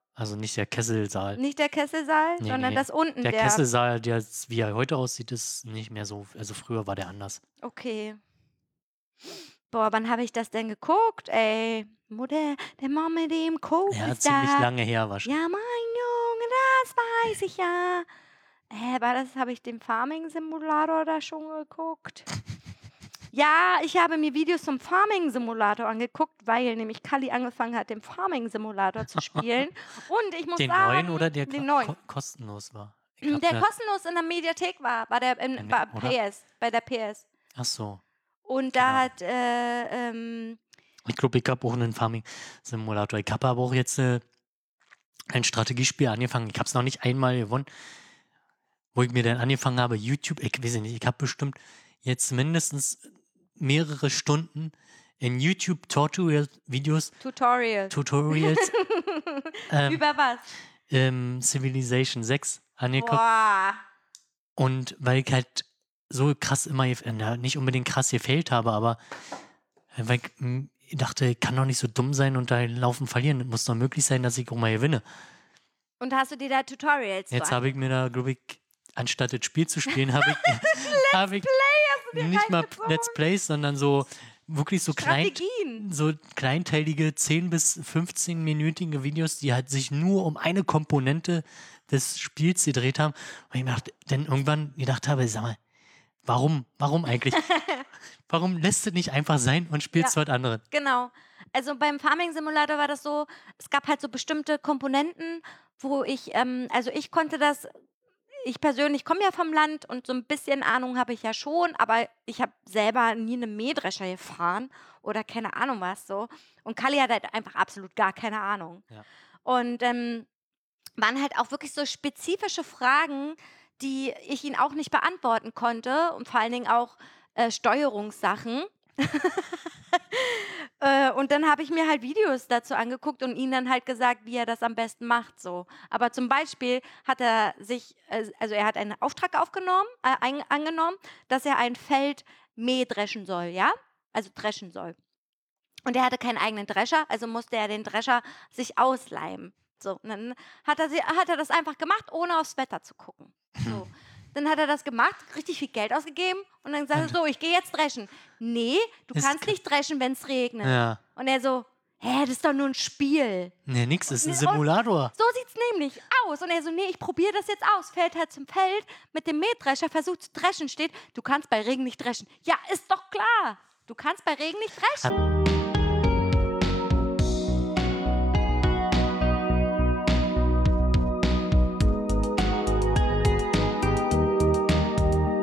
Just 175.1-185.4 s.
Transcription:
Already playing: G4 D#5 A#5 D#6
175.17 D#2 G3 A#3 D#4
175.32 D#2
175.46 D#2 G3 A#3 D#4, snare
175.75 D#2 G3 A#3 D#4 G#4, kick
175.89 D#2
176.04 F#1 F#3 A#3 C#4 F#4 A#4 C#5 E6, kick
176.18 F#2
176.32 F#1 F#3 A#3 C#4, kick
176.61 F#1 F#3 A#3 C#4, snare
176.90 A#1 F#3 A#3 C#4, kick
177.19 B1 F#3 B3 D#4 F#4 D#5 B5 D#6, kick, crash
177.48 B1 F#3 B3 D#4
177.77 B1 F#3 B3 C#4 F#4, snare
178.06 B1 F#3 B3 D#4
178.20 B1
178.34 F#3 B3 D#4 G#4, kick
178.49 B1
178.63 B1 F#3 B3 D#4 F#4, kick
178.92 B1 F#3 B3 D#4, snare
179.21 B1 F#3 B3 D#4
179.50 B1 F#3 B3 D#4
179.79 B1 F#3 B3 D#4
180.07 B1 F#3 B3 D#4, snare
180.36 B1 F#3 B3 D#4
180.51 B1
180.65 F#3 B3 D#4, kick
180.80 B1
180.94 B1 F#3 B3 D#4, kick
181.23 B1 F#3 B3 D#4, snare
181.52 B1 F#3 B3 D#4, kick
181.80 G#1 G#3 B3 D#4 G#4 B4 A#5, kick, closed hi-hat
182.09 G#1 G#3 B3 D#4, closed hi-hat
182.23 closed hi-hat
182.38 G#1 G#3 B3 D#4 F#4, snare, closed hi-hat
182.67 G#1 G#3 B3 D#4, closed hi-hat
182.81 G#1, closed hi-hat
182.96 G#3 B3 D#4 G#4, kick, closed hi-hat
183.10 G#1
183.25 G#1 G#3 B3 F#4 G#4, kick, closed hi-hat
183.39 closed hi-hat
183.54 G#1 G#3 B3 D#4, snare, closed hi-hat
183.82 G#1 G#3 B3 D#4 G4, closed hi-hat
183.97 closed hi-hat
184.11 D#2 G3 A#3 D#4 G4 D#5 A#5, closed hi-hat
184.40 D#2 G3 A#3 D#4, closed hi-hat
184.54 closed hi-hat
184.69 D#2 G3 A#3 D#4, snare, closed hi-hat
184.98 D#2 G3 A#3 D#4, kick, closed hi-hat
185.12 D#2, closed hi-hat
185.27 G3 A#3 D#4

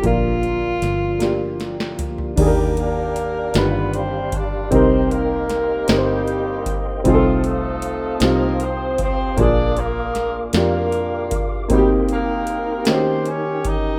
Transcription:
Already playing: F4
0.02 A#1 A#2 D3 F3 A#3 D4 F4 A#4, kick, closed hi-hat
0.06 F4
0.43 closed hi-hat
0.82 G1, snare, closed hi-hat
1.19 A#3 D4 F4 G4, snare, closed hi-hat
1.60 snare, closed hi-hat
1.80 snare
1.99 D2, closed hi-hat, floor tom
2.18 floor tom
2.36 D#2 D#3 G3 A#3 D4 G4 D5 G5 A#5, kick, closed hi-hat, crash
2.41 G#4
2.47 A#4
2.77 A#3 D4 G4 A#4, closed hi-hat
3.16 closed hi-hat
3.54 G1 G2 D#3 B3 D4 F4 G4 B4 D5 F5 B5, snare, closed hi-hat
3.93 C4 C5, closed hi-hat
4.32 D4 D5, kick, closed hi-hat
4.71 C2 C3 C4 D#4 G4 A#4 C5 D#5 G5 C6, kick, closed hi-hat
5.11 A#3 D#4 G4 A#4, closed hi-hat
5.49 snare, closed hi-hat
5.88 G1 G3 A#3 C4 D#4 G4 A#4, snare, closed hi-hat
5.98 C5
6.28 closed hi-hat
6.66 kick, closed hi-hat
7.04 C2 C3 F3 A3 C4 D#4 F4 G#4 C5 F5 A5 D#6, kick, closed hi-hat
7.14 A4
7.44 A3 D#4 F4 A4, closed hi-hat
7.82 closed hi-hat
8.20 C2 C4 D#4 F4, snare, closed hi-hat
8.24 A#3 G4 A#4
8.60 C4 C5, closed hi-hat
8.98 C4 C5, kick, closed hi-hat
9.37 A#1 A#2 A#3 D4 F4 G#4 A#4 D5 D6, kick, closed hi-hat
9.77 A#3 D4 F4 A#4, closed hi-hat
10.15 snare, closed hi-hat
10.53 F2 A#3 D4 F4 G4 A#4, snare, closed hi-hat
10.92 closed hi-hat
11.31 kick, closed hi-hat
11.68 C3 G3 A#3 C4 D#4 G4 G5 C6, kick, closed hi-hat
11.73 D#4 F#4
11.79 G4
12.09 A#3 D#4 G4 A#4, closed hi-hat
12.47 closed hi-hat
12.85 D#3 A#3 C4 C#4 D#4 F#4 G4 A#4 C5 G5, snare, closed hi-hat
12.96 G4
13.26 C#4 C#5, closed hi-hat
13.65 D#4 D#5, kick, closed hi-hat

